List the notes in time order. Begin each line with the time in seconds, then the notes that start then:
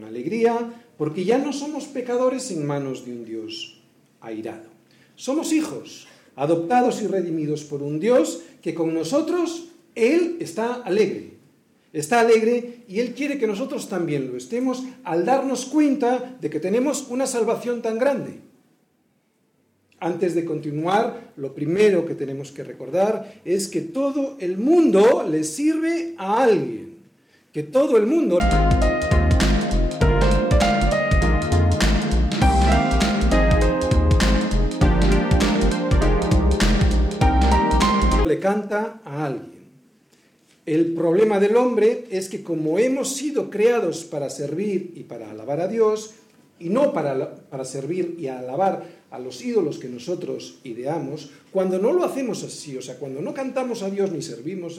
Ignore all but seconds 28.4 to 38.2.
Already playing: D#3 A#3 C4 G4 F5
28.41 A#1, closed hi-hat
28.51 G#1 D#3 G#3 C4 F4, closed hi-hat
28.71 kick, closed hi-hat
28.82 D#5, closed hi-hat
29.02 D#2, closed hi-hat
29.11 D#2 D#3 G#3 C4 F4, kick, closed hi-hat
29.31 kick, closed hi-hat
29.41 G#1, snare, clap, closed hi-hat
29.61 closed hi-hat
29.71 F1, closed hi-hat
29.91 closed hi-hat
30.01 G1 D3 G3 A#3 E4 A#4, kick, closed hi-hat
30.08 F4
30.21 C5, snare, closed hi-hat
30.31 closed hi-hat
30.51 A#1 D5, kick, closed hi-hat
30.61 G1 F5, snare, clap, closed hi-hat
30.81 G1, closed hi-hat
30.87 D5
30.91 D#5, closed hi-hat
31.11 G1, kick, closed hi-hat
31.21 A#1 D#3 G#3 A#3 F4, closed hi-hat
31.42 F2, closed hi-hat
31.51 F2 D3 G#3 A#3 F4, closed hi-hat
31.58 D#3
31.72 closed hi-hat
31.81 G#1, snare, clap, closed hi-hat
32.02 closed hi-hat
32.11 A#1, closed hi-hat
32.32 snare, closed hi-hat
32.41 C2 D#3 A#3 C4 G4 G5, kick, closed hi-hat, crash
32.62 snare, closed hi-hat
32.67 D#3 E5
32.71 A#3 C4 G4 F5, closed hi-hat
32.91 A#1, closed hi-hat
33.01 A#1, snare, clap, closed hi-hat
33.21 A#1, closed hi-hat
33.31 G#1 F3 C4 D#4 G#4 D#5, closed hi-hat
33.51 kick, closed hi-hat
33.61 C5, closed hi-hat
33.81 D#2, closed hi-hat
33.91 D#2, kick, closed hi-hat
34.11 kick, closed hi-hat
34.21 G#1, snare, clap, closed hi-hat
34.41 closed hi-hat
34.51 F1, closed hi-hat
34.71 closed hi-hat
34.81 G1 F3 A#3 D4 G4, kick, closed hi-hat
35.02 snare, closed hi-hat
35.11 F3 A#3 D4 G4, closed hi-hat
35.31 A#1, kick, closed hi-hat
35.41 G1 G4 A#4, snare, clap, closed hi-hat
35.61 G1, closed hi-hat
35.71 C5, closed hi-hat
35.91 G1 A#4 D5, kick, closed hi-hat
36.01 F1 F3 G#3 D#4 G4, closed hi-hat
36.22 C2, closed hi-hat
36.31 C2, kick, closed hi-hat
36.51 closed hi-hat
36.61 F1, snare, clap, closed hi-hat
36.81 kick, closed hi-hat
36.91 A#1, closed hi-hat
37.11 closed hi-hat
37.21 C2 D#3 G3 A#3 C4 D#4 G4 A#4 G5, kick, closed hi-hat
37.42 snare, closed hi-hat
37.51 G3 C4 D#4 G4 A#5, closed hi-hat
37.71 A#1, closed hi-hat
37.81 A#1 C6, snare, clap, closed hi-hat
38.02 A#1, closed hi-hat
38.11 G#1 F3 G#3 C4 D#4 F4 G4, closed hi-hat
38.19 G#4